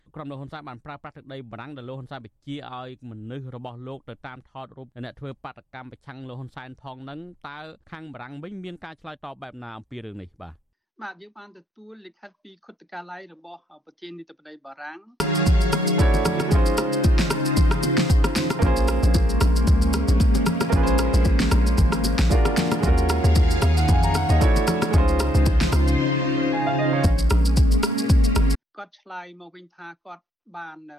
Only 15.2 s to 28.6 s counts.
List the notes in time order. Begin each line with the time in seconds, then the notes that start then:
Already playing: D#3 F#3 G#3 C#4 F4 F#4 G#4 A#4 C#5 F5
15.20 cross-stick, low bongo, shaker
15.35 shaker
15.46 kick, low conga, shaker
15.61 shaker
15.72 cross-stick, low bongo, shaker
15.87 shaker
15.98 A3 D4 E4 F#4 C#5, kick, high bongo, shaker
16.14 low bongo, shaker
16.25 cross-stick, low conga, shaker
16.40 cross-stick, high bongo, low bongo, shaker
16.49 C#3 G#3 C#4 D#4 F4 C5, kick, low conga, shaker
16.54 F4 C5
16.66 shaker
16.78 cross-stick, shaker
16.93 shaker
17.04 kick, high bongo, shaker
17.19 snare, shaker
17.30 cross-stick, low bongo, shaker
17.45 shaker
17.57 kick, low conga, shaker
17.71 cross-stick, shaker
17.83 low bongo, shaker
17.97 snare, shaker
18.10 kick, high bongo, shaker
18.24 cross-stick, low bongo, shaker
18.36 snare, low conga, shaker
18.50 cross-stick, high bongo, low bongo, shaker
18.59 A#1 G#3 A#3 C#4 F4, kick, low conga, shaker
18.64 G#4 C5
18.76 shaker
18.88 cross-stick, shaker
19.03 A#1, shaker
19.14 kick, high bongo, shaker
19.29 shaker
19.41 A#1, cross-stick, low bongo, shaker
19.56 shaker
19.67 C#2, kick, low conga, shaker
19.82 shaker
19.93 cross-stick, low bongo, shaker
20.08 A#1, shaker
20.20 kick, high bongo, shaker
20.35 low bongo, shaker
20.46 cross-stick, low conga, shaker
20.61 cross-stick, high bongo, low bongo, shaker
20.69 A#1 A#3 C#4 F4, kick, low conga, shaker
20.75 G#4 B4
20.83 C5, shaker
20.98 cross-stick, shaker
21.13 A#1, shaker
21.25 kick, high bongo, shaker
21.40 snare, shaker
21.51 A#1, cross-stick, low bongo, shaker
21.67 shaker
21.78 G#1, kick, low conga, shaker
21.92 cross-stick, shaker
22.04 low bongo, shaker
22.19 A#1, snare, shaker
22.29 G#3 D4 F4 F#4 A#4, kick, high bongo, shaker
22.45 cross-stick, low bongo, shaker
22.57 snare, low conga, shaker
22.72 cross-stick, high bongo, low bongo, shaker
22.80 D#2 D#3 G#3 C#4 F4 G#4 C#5 F5, kick, low conga, shaker
22.86 F#4 A#4
22.98 shaker
23.09 cross-stick, shaker
23.24 D#2, shaker
23.36 kick, high bongo, shaker
23.51 shaker
23.62 D#2 F5, cross-stick, low bongo, shaker
23.77 F#5, shaker
23.89 F2 G#5, kick, low conga, shaker
24.03 A#5, shaker
24.15 F#5, cross-stick, low bongo, shaker
24.29 D#2 D#5, shaker
24.40 A3 D4 E4 F#4 C#5, kick, high bongo, shaker
24.56 low bongo, shaker
24.67 cross-stick, low conga, shaker
24.82 cross-stick, high bongo, low bongo, shaker
24.90 C#2 C#3 G#3 C#4 D#4 F4 C5, kick, low conga, shaker
24.96 F4 C5
25.08 shaker
25.20 cross-stick, shaker
25.34 C#2, shaker
25.46 kick, high bongo, shaker
25.61 snare, shaker
25.72 C#2, cross-stick, low bongo, shaker
25.88 shaker
26.52 G#5
26.67 F5
26.78 D#5
26.93 C#5
27.04 A#1 G#3 A#3 C#4, kick, shaker
27.19 shaker
27.30 A#1, cross-stick, shaker
27.45 shaker
27.57 kick, shaker
27.72 shaker
27.83 cross-stick, shaker
27.98 shaker
28.10 kick, shaker
28.24 shaker
28.36 G#1, cross-stick, shaker
28.50 shaker